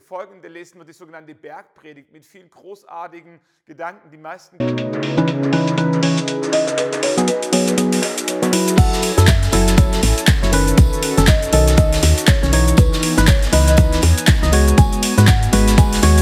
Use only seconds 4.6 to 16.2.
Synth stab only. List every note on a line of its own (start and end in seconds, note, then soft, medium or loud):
5.17 5.29 E3 medium
5.17 5.30 C#4 medium
5.17 5.30 D#4 medium
5.17 5.30 B4 loud
5.52 5.75 E3 medium
5.52 5.75 C#4 medium
5.52 5.75 D#4 medium
5.52 5.76 B4 loud
5.77 6.00 E3 loud
5.77 6.00 C#4 medium
5.77 6.00 D#4 medium
5.77 6.00 B4 loud
6.02 6.19 E3 medium
6.02 6.19 C#4 medium
6.02 6.19 D#4 medium
6.02 6.19 C#5 medium
7.17 7.29 F#3 medium
7.17 7.30 B3 medium
7.17 7.30 G#4 loud
7.52 7.75 F#3 medium
7.52 7.75 B3 medium
7.52 7.75 G#4 loud
7.77 8.00 F#3 medium
7.77 8.00 B3 medium
7.77 8.00 G#4 loud
8.42 8.51 F#3 medium
8.42 8.51 B3 medium
8.42 8.51 C#5 medium
8.52 8.76 F#3 medium
8.52 8.76 E4 medium
8.52 9.03 B4 loud
8.77 9.11 F#3 loud
8.77 9.12 E4 loud
8.77 9.12 A4 loud
9.17 9.29 F#3 medium
9.17 9.30 E4 medium
9.17 9.30 A4 loud
9.52 9.75 F#3 loud
9.52 9.75 E4 medium
9.52 9.75 A4 loud
9.77 10.00 F#3 loud
9.77 10.00 E4 medium
9.77 10.01 A4 loud
10.42 10.51 F#3 medium
10.42 10.51 E4 medium
10.42 10.51 C#5 medium
10.52 11.14 D#3 loud
10.52 11.14 C#4 medium
10.52 11.14 B4 loud
11.17 11.29 D#3 loud
11.17 11.30 C#4 medium
11.17 11.30 A4 loud
11.53 11.75 D#3 loud
11.53 11.75 C#4 medium
11.53 11.76 A4 loud
11.77 12.00 D#3 loud
11.77 12.01 A4 loud
12.42 12.51 D#3 medium
12.42 12.51 C#4 medium
12.42 12.51 C#5 medium
12.52 13.14 E3 medium
12.52 13.14 D#4 medium
12.52 13.14 C#5 loud
13.17 13.29 E3 loud
13.17 13.30 D#4 medium
13.17 13.30 B4 loud
13.52 13.75 E3 loud
13.52 13.75 D#4 medium
13.52 13.75 B4 loud
13.77 14.00 E3 loud
13.77 14.00 D#4 medium
13.77 14.00 B4 loud
14.42 14.51 E3 medium
14.42 14.51 D#4 medium
14.42 14.51 D#5 medium
14.52 15.14 G#3 medium
14.52 15.14 F#4 medium
14.52 15.14 C#5 loud
15.17 15.30 G#3 medium
15.17 15.30 F#4 medium
15.17 15.30 B4 loud
15.52 15.75 G#3 loud
15.52 15.75 F#4 medium
15.52 15.76 B4 loud
15.77 16.00 G#3 loud
15.77 16.00 F#4 medium
15.77 16.01 B4 loud
16.02 16.21 G#3 loud
16.02 16.21 F#4 medium
16.02 16.21 C#5 loud